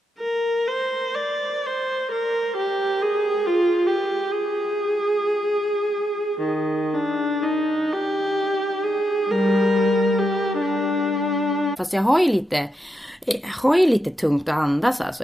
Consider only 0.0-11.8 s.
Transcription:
0.19 0.65 A#4 soft
0.68 1.18 C5 soft
1.15 1.66 D5 soft
1.67 2.14 C5 soft
2.11 2.58 A#4 soft
2.56 3.02 G4 soft
3.02 3.47 G#4 soft
3.47 3.91 F4 soft
3.87 4.35 G4 soft
4.32 6.40 G#4 soft
6.40 6.95 D#3 soft
6.94 7.45 D4 soft
7.43 7.93 D#4 soft
7.93 8.87 G4 soft
8.84 9.32 G#4 soft
9.31 10.16 G3 soft
9.31 10.20 A#4 soft
10.19 10.63 G4 soft
10.62 11.76 D4 soft

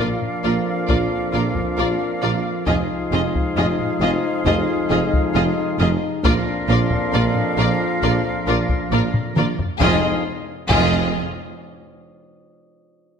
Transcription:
0.00 0.17 A#1 medium
0.00 2.64 F2 medium
0.00 2.64 F3 medium
0.00 2.51 A#3 medium
0.00 2.51 D4 medium
0.00 2.63 F4 medium
0.00 2.67 A#4 medium
0.00 2.67 D5 medium
0.00 2.64 F5 medium
0.21 taiko low-mid soft
0.44 0.62 A#1 medium
0.44 0.53 A#1 medium
0.44 0.53 A#2 medium
0.44 0.52 F4 soft
0.44 0.52 A#4 medium
0.44 0.52 D5 medium
0.88 1.07 A#1 medium
0.88 0.98 A#1 medium
0.88 0.97 A#2 medium
0.88 0.97 F4 medium
0.88 0.97 A#4 medium
0.88 0.96 D5 medium
0.88 taiko medium
1.33 1.51 A#1 medium
1.33 1.42 A#1 medium
1.33 1.42 A#2 medium
1.33 1.41 F4 medium
1.33 1.41 A#4 medium
1.33 1.42 D5 medium
1.56 taiko medium
1.77 1.96 A#1 medium
1.77 1.87 A#1 medium
1.77 1.87 A#2 medium
1.77 1.86 F4 medium
1.77 1.85 A#4 medium
1.77 1.86 D5 medium
2.22 2.41 A#1 medium
2.22 2.31 A#1 medium
2.22 2.31 A#2 medium
2.22 2.31 F4 medium
2.22 2.31 A#4 medium
2.22 2.30 D5 medium
2.66 2.85 F1 medium
2.66 2.76 F1 medium
2.66 6.07 F2 medium
2.66 2.76 F2 medium
2.66 6.07 F3 medium
2.66 6.25 G#3 medium
2.66 6.06 D#4 medium
2.66 6.21 D#4 medium
2.66 6.06 F4 medium
2.66 2.75 F4 medium
2.66 6.06 G#4 medium
2.66 2.76 G#4 medium
2.66 2.74 D#5 medium
2.66 6.06 F5 medium
2.66 taiko medium
3.12 3.20 F1 medium
3.12 3.30 F1 medium
3.12 3.20 F2 medium
3.12 3.20 F4 medium
3.12 3.20 G#4 medium
3.12 3.20 D#5 medium
3.34 taiko medium
3.56 3.64 F1 medium
3.56 3.75 F1 medium
3.56 3.65 F2 medium
3.56 3.65 F4 medium
3.56 3.65 G#4 medium
3.56 3.66 D#5 medium
3.56 taiko low-mid soft
3.79 taiko low-mid soft
4.00 4.08 F1 medium
4.00 4.19 F1 medium
4.00 4.09 F2 medium
4.00 4.10 F4 medium
4.00 4.10 G#4 medium
4.00 4.10 D#5 medium
4.45 4.54 F1 medium
4.45 4.64 F1 medium
4.45 4.54 F2 medium
4.45 4.53 F4 medium
4.45 4.54 G#4 medium
4.45 4.54 D#5 medium
4.45 taiko medium
4.90 5.08 F1 medium
4.90 4.98 F1 medium
4.90 4.98 F2 medium
4.90 4.99 F4 medium
4.90 4.98 G#4 medium
4.90 4.98 D#5 medium
5.13 taiko medium
5.35 5.53 F1 medium
5.35 5.43 F1 medium
5.35 5.43 F2 medium
5.35 5.43 F4 medium
5.35 5.43 G#4 medium
5.35 5.43 D#5 medium
5.79 5.97 F1 medium
5.79 5.87 F1 medium
5.79 5.88 F2 medium
5.79 5.88 F4 medium
5.79 5.88 G#4 medium
5.79 5.88 D#5 medium
6.23 6.41 A#1 medium
6.23 6.32 A#1 medium
6.23 9.45 F2 medium
6.23 6.32 A#2 medium
6.23 9.45 F3 medium
6.23 9.45 A#3 medium
6.23 9.49 D4 medium
6.23 9.45 F4 loud
6.23 6.32 F4 medium
6.23 9.49 A#4 medium
6.23 6.32 A#4 medium
6.23 6.33 D5 medium
6.23 9.45 F5 medium
6.23 taiko loud
6.68 6.86 A#1 medium
6.68 6.76 A#1 medium
6.68 6.76 A#2 medium
6.68 6.77 F4 medium
6.68 6.77 A#4 medium
6.68 6.78 D5 medium
6.91 taiko medium
7.13 7.31 A#1 medium
7.13 7.22 A#1 medium
7.13 7.21 A#2 medium
7.13 7.22 F4 medium
7.13 7.21 A#4 medium
7.13 7.22 D5 medium
7.13 taiko low-mid medium
7.35 taiko low-mid soft
7.57 7.75 A#1 medium
7.57 7.65 A#1 medium
7.57 7.66 A#2 medium
7.57 7.66 F4 medium
7.57 7.65 A#4 medium
7.57 7.68 D5 medium
8.01 8.20 A#1 medium
8.01 8.10 A#1 medium
8.01 8.10 A#2 medium
8.01 8.10 F4 medium
8.01 8.11 A#4 medium
8.01 8.12 D5 medium
8.01 taiko medium
8.46 8.65 A#1 medium
8.46 8.55 A#1 medium
8.46 8.55 A#2 medium
8.46 8.56 F4 medium
8.46 8.55 A#4 medium
8.46 8.56 D5 medium
8.69 taiko medium
8.90 9.09 A#1 medium
8.90 8.99 A#1 medium
8.90 9.00 A#2 medium
8.90 9.00 F4 medium
8.90 9.00 A#4 medium
8.90 9.00 D5 medium
8.90 taiko low-mid medium
9.14 taiko low-mid medium
9.35 9.53 A#1 medium
9.35 9.44 A#1 medium
9.35 9.44 A#2 medium
9.35 9.45 F4 medium
9.35 9.44 A#4 medium
9.35 9.45 D5 medium
9.35 taiko mid medium
9.59 taiko low medium
9.80 9.99 F1 medium
9.80 10.06 F1 medium
9.80 10.23 F2 medium
9.80 10.06 F2 medium
9.80 10.06 F2 loud
9.80 10.22 F3 medium
9.80 10.23 G#3 medium
9.80 10.23 D#4 medium
9.80 10.23 F4 medium
9.80 10.06 F4 medium
9.80 10.22 G#4 medium
9.80 10.06 G#4 medium
9.80 10.06 D#5 medium
9.80 10.23 F5 medium
9.80 taiko medium
10.69 11.12 F1 medium
10.69 11.20 F1 medium
10.69 11.20 F2 loud
10.69 11.12 F2 loud
10.69 11.20 F4 medium
10.69 11.20 G#4 medium
10.69 11.21 D#5 medium
10.69 taiko medium

